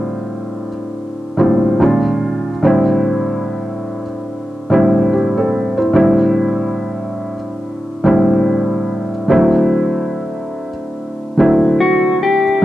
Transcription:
0.00 0.67 A2 medium
0.00 0.68 D3 medium
0.00 0.68 G3 medium
0.00 0.68 C4 medium
0.00 0.68 F4 medium
1.37 1.79 A2 medium
1.37 1.79 D3 medium
1.37 1.80 G3 medium
1.37 1.80 C4 medium
1.37 1.80 F4 medium
1.80 2.50 A#2 medium
1.80 2.50 D#3 medium
1.80 2.51 G#3 medium
1.80 2.51 C#4 medium
1.80 2.51 F4 medium
2.63 4.01 A2 medium
2.63 4.02 D3 medium
2.63 4.02 G3 medium
2.63 4.02 C4 medium
2.63 4.02 E4 medium
4.70 5.76 A2 medium
4.70 5.76 D3 medium
4.70 5.76 G3 medium
4.70 5.13 C4 medium
4.70 5.14 E4 medium
5.13 5.35 G4 medium
5.37 5.77 C4 medium
5.37 5.76 A4 medium
5.77 5.94 E4 soft
5.77 6.17 C5 medium
5.93 7.33 A2 medium
5.93 7.34 D3 medium
5.93 7.34 G3 medium
5.93 7.34 C4 medium
5.93 7.34 E4 medium
8.04 9.09 A2 medium
8.04 9.09 D3 medium
8.04 9.10 G3 medium
8.04 9.10 C4 medium
8.04 9.10 E4 medium
9.28 10.67 D3 medium
9.28 9.36 E3 medium
9.28 10.68 A3 medium
9.28 10.68 C4 medium
9.28 10.68 E4 medium
9.35 10.71 F#3 medium
11.37 12.43 D3 medium
11.37 12.43 F#3 medium
11.37 12.43 A3 medium
11.37 12.44 C4 medium
11.37 12.44 E4 medium
11.80 12.22 F#4 medium
12.23 12.65 G4 medium

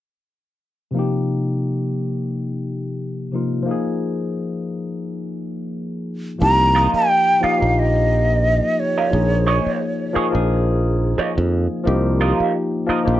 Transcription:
0.91 3.27 C3 medium
0.91 3.28 F3 soft
0.91 3.29 A#3 medium
0.97 3.30 D#4 medium
0.97 3.31 G4 medium
3.32 3.66 C3 soft
3.32 3.61 F3 soft
3.32 3.65 A#3 soft
3.32 3.67 D#4 soft
3.36 3.68 F4 soft
3.63 6.33 F3 medium
3.63 6.35 A#3 medium
3.68 6.36 D#4 soft
3.68 6.38 G#4 medium
6.39 6.86 C2 medium
6.39 7.31 F3 medium
6.39 7.32 A#3 soft
6.39 7.32 D#4 medium
6.39 7.33 G4 medium
6.39 6.90 A#5 loud
6.75 7.06 F4 medium
6.75 7.06 A#4 medium
6.75 7.07 D#5 medium
6.94 7.45 G5 medium
6.94 muted fingered electric bass stroke soft
7.40 7.58 F3 medium
7.40 7.58 A#3 medium
7.40 7.59 D#4 medium
7.40 7.53 F4 soft
7.40 7.59 G4 medium
7.40 7.53 A#4 soft
7.40 7.54 D#5 soft
7.40 7.81 F5 medium
7.40 muted fingered electric bass stroke soft
7.59 8.60 A#1 medium
7.59 8.79 F3 medium
7.59 8.80 A#3 medium
7.59 8.81 D#4 medium
7.63 8.82 A#4 medium
7.79 8.81 D#5 medium
8.80 10.15 C#5 medium
8.98 9.07 F4 soft
8.98 9.06 A#4 soft
8.98 9.06 D#5 soft
9.10 9.58 A#1 medium
9.10 10.03 F3 medium
9.10 10.04 A#3 medium
9.10 10.05 D#4 medium
9.14 10.05 G#4 medium
9.47 9.78 G#4 medium
9.47 9.78 C#5 medium
9.47 9.79 D#5 medium
9.66 muted fingered electric bass stroke soft
10.13 10.29 F3 medium
10.13 10.31 A#3 medium
10.13 10.31 D#4 medium
10.13 10.26 G#4 medium
10.13 10.32 G#4 medium
10.13 10.26 C#5 soft
10.13 10.26 D#5 medium
10.13 muted fingered electric bass stroke soft
10.31 11.52 F3 medium
10.31 11.53 A#3 medium
10.31 11.53 D#4 medium
10.35 11.14 A#1 medium
10.35 11.54 G#4 medium
11.18 11.31 G#4 medium
11.18 11.32 C#5 medium
11.18 11.32 D#5 medium
11.18 muted fingered electric bass stroke soft
11.38 11.66 F2 medium
11.84 12.32 C2 medium
11.84 12.76 F3 medium
11.84 12.77 A#3 medium
11.84 12.78 D#4 medium
11.84 12.78 G4 medium
12.21 12.52 F4 medium
12.21 12.52 A#4 medium
12.21 12.52 D#5 medium
12.40 muted fingered electric bass stroke soft
12.86 13.02 F3 medium
12.86 13.04 A#3 medium
12.86 13.04 D#4 medium
12.86 12.99 F4 medium
12.86 12.99 A#4 medium
12.86 13.05 A#4 medium
12.86 12.99 D#5 medium
12.86 muted fingered electric bass stroke soft
13.03 13.20 F3 medium
13.03 13.20 A#3 medium
13.03 13.20 D#4 medium
13.08 13.20 A#1 medium
13.08 13.13 F4 medium
13.14 13.20 G4 medium

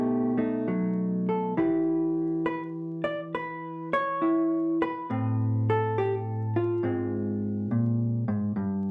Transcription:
0.00 1.56 B2 medium
0.00 0.36 A3 medium
0.00 0.37 D#4 soft
0.00 0.38 G4 medium
0.38 1.56 A3 soft
0.38 1.53 D#4 soft
0.68 1.53 F#3 medium
1.29 1.54 A4 medium
1.57 5.09 E3 medium
1.57 4.20 E4 soft
1.57 5.06 G4 soft
1.57 2.45 B4 medium
2.46 2.62 B4 medium
3.04 3.20 D5 medium
3.35 3.93 B4 medium
3.93 4.80 C#5 medium
4.22 5.05 E4 medium
4.82 5.68 B4 loud
5.10 6.80 A2 medium
5.10 6.81 C4 soft
5.70 6.84 A4 medium
5.98 6.14 G4 medium
6.56 8.58 F4 medium
6.83 7.70 G#2 medium
6.83 8.54 G#3 soft
6.83 8.54 C4 soft
7.71 8.28 A#2 medium
8.28 8.56 G#2 medium
8.56 8.91 G2 medium

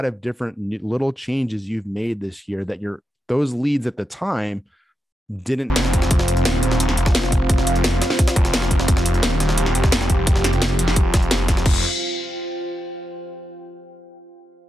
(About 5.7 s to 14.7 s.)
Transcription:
5.70 11.62 C4 medium
5.70 11.62 F4 medium
5.70 11.65 F4 medium
5.70 11.66 C5 medium
5.70 11.66 F5 medium
5.70 6.10 G5 medium
5.76 6.09 F1 loud
5.76 snare loud
5.76 closed hi-hat medium
5.85 snare medium
5.93 kick medium
5.93 closed hi-hat medium
6.02 snare medium
6.11 6.44 F1 medium
6.11 8.87 F5 medium
6.11 kick loud
6.11 closed hi-hat medium
6.19 snare medium
6.28 closed hi-hat medium
6.37 closed hi-hat soft
6.45 6.96 D#1 loud
6.45 snare loud
6.45 closed hi-hat medium
6.63 closed hi-hat medium
6.71 snare medium
6.80 closed hi-hat medium
6.89 snare soft
6.97 7.48 F1 medium
6.97 closed hi-hat medium
7.06 kick loud
7.06 snare medium
7.15 snare loud
7.15 closed hi-hat medium
7.23 snare soft
7.32 kick medium
7.32 closed hi-hat medium
7.49 8.00 F1 loud
7.49 kick loud
7.49 closed hi-hat medium
7.58 snare soft
7.67 closed hi-hat medium
7.76 closed hi-hat soft
7.84 snare loud
7.84 closed hi-hat medium
8.02 snare loud
8.02 closed hi-hat medium
8.10 snare soft
8.19 kick loud
8.19 snare soft
8.19 closed hi-hat medium
8.28 snare loud
8.28 closed hi-hat medium
8.36 8.87 F1 medium
8.36 kick loud
8.36 closed hi-hat medium
8.45 snare soft
8.45 closed hi-hat medium
8.54 snare loud
8.54 closed hi-hat medium
8.62 snare medium
8.71 kick medium
8.71 closed hi-hat medium
8.80 snare medium
8.88 9.22 F1 loud
8.88 11.65 G4 medium
8.88 kick loud
8.88 closed hi-hat medium
8.97 snare medium
9.06 closed hi-hat medium
9.14 closed hi-hat soft
9.23 9.74 D#1 loud
9.23 snare loud
9.23 closed hi-hat medium
9.23 closed hi-hat loud
9.40 snare soft
9.40 closed hi-hat medium
9.49 snare medium
9.58 closed hi-hat medium
9.58 closed hi-hat loud
9.66 snare soft
9.75 10.26 F1 medium
9.75 closed hi-hat medium
9.84 kick loud
9.84 snare medium
9.92 snare loud
9.92 closed hi-hat medium
9.92 closed hi-hat loud
10.01 snare medium
10.10 kick medium
10.10 closed hi-hat medium
10.27 10.78 F1 loud
10.27 kick loud
10.27 closed hi-hat loud
10.27 closed hi-hat medium
10.36 snare soft
10.44 snare medium
10.44 closed hi-hat medium
10.53 closed hi-hat soft
10.62 snare loud
10.62 closed hi-hat loud
10.62 closed hi-hat medium
10.79 11.30 F1 loud
10.79 closed hi-hat medium
10.88 snare soft
10.96 kick loud
10.96 closed hi-hat loud
11.14 kick loud
11.14 snare loud
11.14 closed hi-hat medium
11.23 closed hi-hat soft
11.31 11.47 F1 loud
11.31 snare loud
11.31 closed hi-hat loud
11.31 closed hi-hat medium
11.48 11.64 F1 loud
11.48 kick medium
11.48 snare soft
11.48 closed hi-hat medium
11.57 snare soft
11.66 11.82 F1 loud
11.66 13.00 F4 medium
11.66 kick loud
11.66 crash medium
11.71 13.01 C5 medium
11.76 13.00 G5 medium

